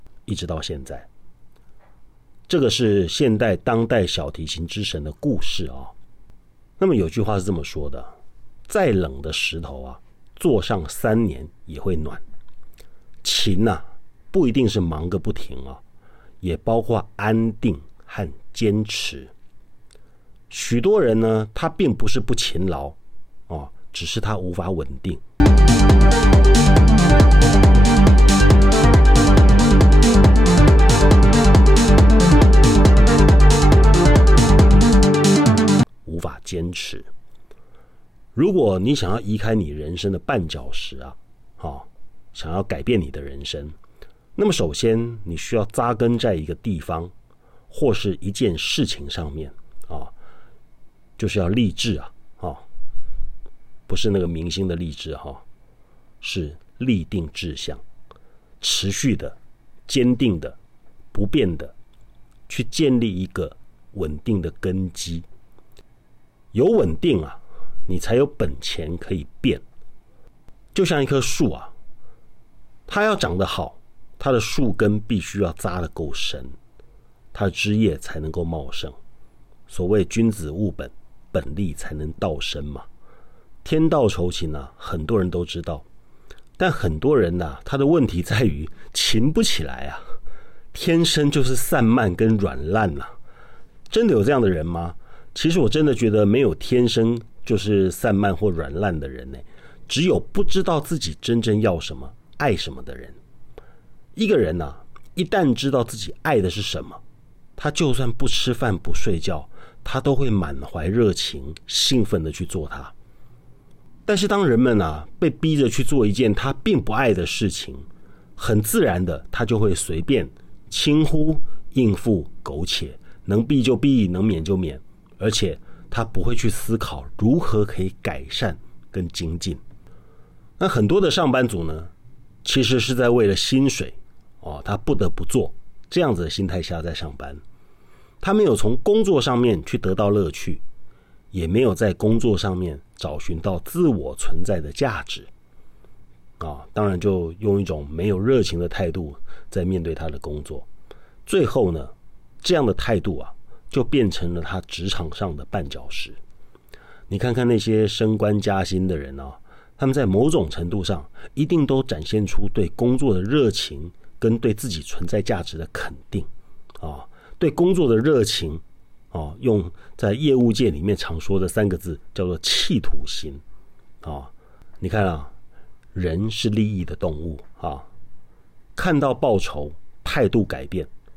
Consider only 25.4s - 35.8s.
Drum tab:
HH |xxoxxxoxxxoxxxox|xxoxxxoxxxoxxxox|xxoxxxoxxxoxxxox|xxoxxxoxxxoxxxox|
T2 |--o--o------o--o|--o--o------o--o|--o--o------o--o|--o--o------o--o|
BD |o---o---o---o---|o---o---o---o---|o---o---o---o---|o---o---o---o---|

HH |xxoxxxoxxxoxxxox|xxoxxxoxxxoxxxox|
T2 |--o--o------o--o|--o--o------o--o|
BD |o---o---o---o---|o---o-----------|